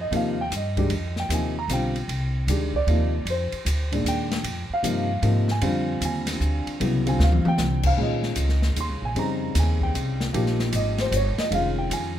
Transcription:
0.00 0.10 F2 medium
0.00 0.13 D#5 medium
0.11 0.50 D#2 medium
0.11 0.35 C3 medium
0.11 0.36 F3 medium
0.11 0.35 A#3 medium
0.11 0.36 D#4 medium
0.11 ride medium
0.16 0.40 F5 medium
0.41 0.53 G5 medium
0.50 0.89 G2 medium
0.50 hi-hat pedal medium
0.50 ride medium
0.56 1.15 D#5 medium
0.77 0.89 D#3 medium
0.77 0.89 G#3 medium
0.77 0.90 D4 medium
0.77 0.90 G4 medium
0.77 kick medium
0.77 ride soft
0.90 1.29 F2 medium
0.90 ride medium
1.16 1.31 G5 medium
1.16 snare soft
1.29 1.67 D#2 medium
1.29 1.53 C3 medium
1.29 1.53 F3 soft
1.29 1.54 A#3 medium
1.29 1.54 D#4 medium
1.29 hi-hat pedal medium
1.29 ride medium
1.34 1.58 G#5 medium
1.59 1.71 A#5 loud
1.68 2.07 B1 medium
1.68 1.93 D3 medium
1.68 1.93 G3 soft
1.68 1.93 C4 medium
1.68 1.94 F4 medium
1.68 hi-hat pedal medium
1.68 ride medium
1.73 2.33 G5 medium
1.96 ride soft
2.08 2.47 C2 medium
2.08 ride medium
2.47 2.86 D2 medium
2.47 2.72 D#3 medium
2.47 2.72 G#3 medium
2.47 2.72 D4 medium
2.47 2.72 G4 medium
2.47 hi-hat pedal medium
2.47 ride medium
2.74 3.24 D5 medium
2.74 kick soft
2.87 3.25 D#2 medium
2.87 3.11 C3 medium
2.87 3.11 F3 medium
2.87 3.12 A#3 medium
2.87 3.12 D#4 medium
2.87 ride medium
3.25 3.50 F2 medium
3.25 ride medium
3.30 3.90 C5 medium
3.52 muted upright bass stroke soft
3.52 ride soft
3.65 4.04 D2 medium
3.65 hi-hat pedal medium
3.65 ride medium
3.92 4.42 A#2 medium
3.92 4.42 D#3 soft
3.92 4.42 G#3 soft
3.92 4.42 D4 medium
3.92 ride soft
4.04 4.43 D#2 medium
4.04 hi-hat pedal medium
4.04 ride medium
4.08 4.68 G5 loud
4.32 snare medium
4.32 ride soft
4.44 4.68 F2 medium
4.44 ride medium
4.70 5.21 F5 medium
4.70 muted upright bass stroke soft
4.82 5.22 G2 medium
4.82 5.07 C3 medium
4.82 5.07 F3 medium
4.82 5.07 A#3 medium
4.82 5.07 D#4 medium
4.82 hi-hat pedal medium
4.82 ride medium
5.22 5.61 G#2 medium
5.22 5.46 C3 medium
5.22 5.46 F3 medium
5.22 5.46 A#3 medium
5.22 5.47 D#4 medium
5.22 ride medium
5.48 5.99 G#5 medium
5.48 snare soft
5.61 6.00 F2 medium
5.61 6.72 D3 medium
5.61 6.72 G3 medium
5.61 6.72 C4 medium
5.61 6.72 F4 medium
5.61 ride medium
6.01 6.39 D#2 loud
6.01 hi-hat pedal medium
6.01 ride medium
6.05 6.65 G#5 medium
6.27 snare soft
6.27 ride medium
6.40 6.65 D2 medium
6.40 hi-hat pedal medium
6.66 muted upright bass stroke soft
6.66 ride soft
6.80 7.18 C2 medium
6.80 7.03 C#3 medium
6.80 7.04 F#3 medium
6.80 7.04 B3 medium
6.80 7.04 E4 medium
6.80 ride medium
7.05 7.90 D3 medium
7.05 7.90 G3 medium
7.05 7.90 C4 medium
7.05 7.90 F4 medium
7.05 7.21 G#5 medium
7.05 ride soft
7.19 7.43 D2 medium
7.19 snare medium
7.24 7.47 F5 medium
7.32 mid tom medium
7.45 7.84 G5 loud
7.45 mid tom medium
7.58 7.97 C2 medium
7.58 snare medium
7.58 hi-hat pedal medium
7.83 7.99 F5 medium
7.83 kick medium
7.83 crash medium
7.97 8.35 A#1 medium
7.97 9.07 D#3 medium
7.97 9.08 G#3 medium
7.97 9.08 C#4 medium
7.97 9.08 F4 medium
8.02 8.61 D#5 medium
8.23 snare soft
8.36 8.75 C#2 medium
8.36 hi-hat pedal medium
8.36 ride medium
8.49 snare soft
8.62 snare soft
8.76 8.89 D#2 medium
8.76 hi-hat pedal soft
8.76 ride medium
8.80 9.04 C6 medium
8.89 9.01 C#2 medium
9.02 9.15 A#1 medium
9.02 9.17 G#5 medium
9.15 9.54 F2 medium
9.15 10.26 C#3 medium
9.15 10.26 G3 medium
9.15 10.26 C4 medium
9.15 10.26 D#4 medium
9.15 9.54 A#5 medium
9.15 ride medium
9.55 9.93 D#2 medium
9.55 snare soft
9.55 hi-hat pedal medium
9.55 ride medium
9.59 9.82 G#5 medium
9.81 10.25 G5 medium
9.81 kick medium
9.94 10.32 C2 medium
9.94 hi-hat pedal soft
9.94 ride medium
10.21 snare soft
10.33 10.72 A#1 medium
10.33 11.43 F3 medium
10.33 11.43 A#3 medium
10.33 11.43 D#4 medium
10.33 11.44 G4 medium
10.33 ride medium
10.46 snare soft
10.59 snare soft
10.72 11.11 G#1 medium
10.72 10.99 D#5 medium
10.72 hi-hat pedal medium
10.72 ride medium
10.98 11.10 C5 medium
10.98 snare soft
10.98 ride soft
11.11 11.36 G1 medium
11.11 11.14 C5 medium
11.11 hi-hat pedal soft
11.11 ride medium
11.16 11.39 C#5 medium
11.37 11.52 D#5 medium
11.37 muted upright bass stroke soft
11.37 snare medium
11.37 ride soft
11.51 11.89 F1 medium
11.51 12.19 D#3 medium
11.51 12.19 G#3 medium
11.51 12.19 C#4 medium
11.51 12.19 F4 medium
11.51 ride medium
11.55 11.78 F5 medium
11.78 11.91 G5 medium
11.90 12.19 F2 medium
11.90 12.17 G#5 medium
11.90 hi-hat pedal medium
11.90 ride medium

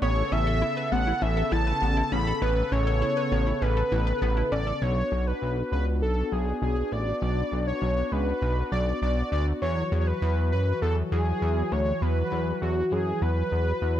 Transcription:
0.02 0.23 A1 loud
0.02 4.78 C#3 medium
0.02 2.40 B3 medium
0.02 0.13 B3 loud
0.02 4.78 A4 medium
0.02 0.33 C#5 loud
0.32 0.63 A1 loud
0.32 0.43 C#4 medium
0.32 0.93 E5 loud
0.47 0.58 A4 medium
0.62 0.73 E4 medium
0.77 0.88 B4 medium
0.92 1.13 A1 loud
0.92 1.03 B3 medium
0.92 1.23 F#5 loud
1.07 1.18 E4 medium
1.22 1.43 A1 loud
1.22 1.33 C#4 medium
1.22 1.53 E5 loud
1.37 1.48 A4 medium
1.52 1.73 A1 loud
1.52 1.63 E4 medium
1.52 2.13 A5 loud
1.67 1.78 B4 medium
1.82 2.03 A1 loud
1.82 1.93 B3 medium
1.97 2.08 E4 medium
2.12 2.33 A1 loud
2.12 2.23 C#4 medium
2.12 2.41 B5 loud
2.27 2.38 A4 medium
2.42 2.63 A1 loud
2.42 2.53 B3 loud
2.42 4.80 B3 medium
2.42 2.74 B4 loud
2.72 3.03 A1 loud
2.72 2.83 C#4 medium
2.72 3.64 C#5 loud
2.87 2.98 A4 medium
3.02 3.13 E4 medium
3.17 3.28 B4 medium
3.32 3.53 A1 loud
3.32 3.43 B3 medium
3.47 3.58 E4 medium
3.62 3.83 A1 loud
3.62 3.73 C#4 medium
3.62 4.51 B4 loud
3.77 3.88 A4 medium
3.92 4.13 A1 loud
3.92 4.03 E4 medium
4.07 4.18 B4 medium
4.22 4.43 A1 loud
4.22 4.33 B3 medium
4.37 4.48 E4 medium
4.52 4.73 A1 medium
4.52 4.63 C#4 medium
4.52 4.84 D5 loud
4.67 4.78 A4 medium
4.82 5.03 B1 loud
4.82 9.58 B3 medium
4.82 9.58 D4 medium
4.82 14.00 F#4 medium
4.82 5.29 C#5 loud
5.12 5.33 B1 medium
5.27 5.71 B4 medium
5.42 5.63 B1 medium
5.72 6.03 C#2 medium
5.72 5.86 B4 medium
6.02 6.23 B1 loud
6.02 6.34 A4 medium
6.32 6.53 B1 medium
6.32 6.61 G#4 medium
6.62 6.83 B1 medium
6.62 6.94 G#4 medium
6.92 7.13 A1 medium
6.92 7.67 D5 loud
7.22 7.43 B1 loud
7.52 7.73 B1 loud
7.67 8.14 C#5 medium
7.82 8.03 B1 loud
8.12 8.33 C#2 medium
8.12 8.71 B4 loud
8.42 8.63 B1 loud
8.72 8.93 B1 loud
8.72 9.00 D5 medium
9.02 9.23 B1 loud
9.02 9.30 D5 medium
9.32 9.53 D2 medium
9.32 9.45 D5 medium
9.62 9.83 E2 loud
9.62 14.00 E3 medium
9.62 14.00 F#3 medium
9.62 9.97 C#5 loud
9.92 10.13 E2 medium
10.00 10.09 C#5 medium
10.07 10.52 B4 medium
10.22 10.53 E2 loud
10.52 10.73 F#2 medium
10.52 10.80 B4 medium
10.82 11.03 E2 medium
10.82 10.96 A4 medium
11.12 11.33 E2 loud
11.12 11.74 G#4 loud
11.42 11.63 E2 loud
11.72 11.93 D2 medium
11.72 12.03 C#5 loud
12.02 12.23 E2 loud
12.02 12.61 B4 loud
12.32 12.53 E2 loud
12.62 12.83 E2 loud
12.62 12.93 F#4 medium
12.92 13.13 F#2 medium
12.92 13.23 G#4 medium
13.22 13.43 E2 loud
13.22 14.00 B4 loud
13.52 13.73 E2 medium
13.82 14.00 E2 loud

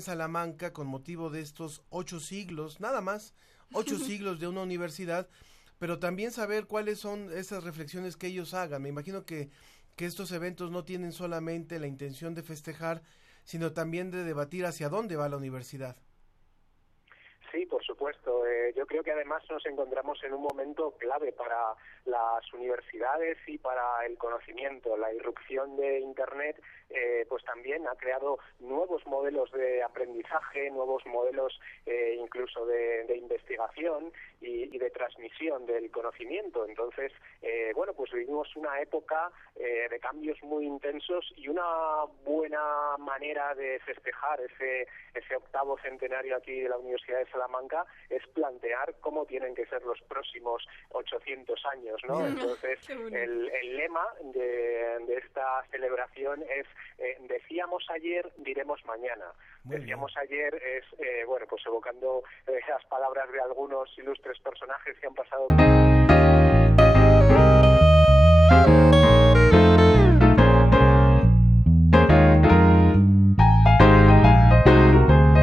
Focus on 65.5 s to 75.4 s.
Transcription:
65.50 65.61 D#2 medium
65.50 65.89 D#3 medium
65.58 66.04 C4 medium
65.58 66.04 D#4 medium
65.58 66.04 G#4 medium
65.58 66.04 D#5 medium
65.66 66.03 C2 medium
66.09 66.46 D#2 loud
66.09 66.75 D#3 medium
66.09 66.63 C#4 medium
66.09 66.63 F4 medium
66.09 66.63 G4 medium
66.09 66.63 D#5 medium
66.52 66.89 A1 medium
66.78 66.87 C#4 medium
66.78 66.87 F4 medium
66.78 66.87 G4 medium
66.78 67.23 D#5 medium
66.78 66.88 D#5 medium
66.94 67.31 G#1 medium
66.94 67.60 G#2 medium
66.94 67.16 C4 medium
66.94 67.16 G4 medium
66.94 67.16 G#4 medium
66.94 67.16 D#5 medium
67.21 67.38 C#5 medium
67.29 67.75 C4 medium
67.29 67.75 G4 medium
67.29 67.75 G#4 medium
67.29 67.34 A4 medium
67.35 67.74 C2 medium
67.35 67.78 A#4 medium
67.35 67.63 D#5 medium
67.63 68.51 D#5 medium
67.81 68.03 D#2 medium
68.08 68.24 C#2 medium
68.24 68.60 E2 medium
68.50 68.59 C4 medium
68.50 68.59 G4 medium
68.50 68.59 G#4 medium
68.50 68.59 C5 medium
68.50 68.67 F5 medium
68.66 69.03 D#2 medium
68.66 69.32 D#3 medium
68.66 68.88 A#3 medium
68.66 68.88 D#4 medium
68.66 68.88 G#4 medium
68.66 68.92 C5 medium
68.66 68.88 C#5 medium
68.93 69.33 C#5 medium
69.02 69.47 A#3 medium
69.02 69.48 D#4 medium
69.02 69.47 G#4 medium
69.02 69.47 C6 medium
69.09 69.46 A#1 medium
69.35 69.53 A#4 medium
69.52 69.89 F2 loud
69.52 70.06 A3 medium
69.52 70.06 D#4 medium
69.52 70.06 F4 medium
69.52 69.78 A4 medium
69.52 70.06 C5 medium
69.78 70.18 A4 medium
69.94 70.31 B1 medium
70.21 70.30 A3 medium
70.21 70.30 D#4 medium
70.21 70.30 F4 medium
70.21 70.30 A4 medium
70.37 70.74 A#1 loud
70.37 71.03 A#2 medium
70.37 70.59 A#3 medium
70.37 70.59 C#4 medium
70.37 70.59 G#4 medium
70.37 70.59 C5 medium
70.72 71.17 A#3 medium
70.72 71.18 C#4 medium
70.72 71.18 G#4 medium
70.72 71.18 C5 medium
70.81 71.17 C2 medium
71.23 71.60 A#1 medium
71.66 72.03 E2 medium
71.93 72.02 A#3 medium
71.93 72.02 C#4 medium
71.93 72.02 G#4 medium
71.93 72.02 C5 medium
72.09 72.45 D#2 loud
72.09 72.75 D#3 medium
72.09 72.31 G#3 medium
72.09 72.31 D#4 medium
72.09 72.31 F4 medium
72.09 72.31 C#5 medium
72.43 72.89 G#3 medium
72.43 72.89 D#4 medium
72.43 72.89 F4 medium
72.43 72.48 A4 medium
72.49 72.88 F2 medium
72.49 72.92 A#4 medium
72.94 73.31 G2 medium
73.38 73.74 A1 medium
73.38 73.64 G5 medium
73.38 73.63 G#5 medium
73.38 73.63 A#5 medium
73.66 74.06 F5 medium
73.66 74.05 G#5 medium
73.80 74.16 G#1 loud
73.80 74.45 G#2 medium
73.80 74.27 G#3 medium
73.80 74.27 D#4 medium
73.80 74.27 G4 medium
73.80 74.07 C5 medium
74.08 74.23 D#5 medium
74.08 74.23 G5 medium
74.23 74.59 A#1 medium
74.23 74.49 F5 medium
74.23 74.49 G#5 medium
74.51 74.65 C5 medium
74.51 74.91 D#5 medium
74.65 75.02 C2 loud
74.65 75.31 C3 medium
74.65 74.87 G#3 medium
74.65 74.87 D#4 medium
74.65 74.87 F#4 medium
74.65 74.87 C5 loud
74.93 75.08 F#4 medium
74.93 75.08 A#4 medium
75.08 75.43 D2 medium
75.08 75.34 G#4 medium
75.08 75.34 C5 medium
75.35 75.43 C5 medium
75.35 75.43 D#5 medium

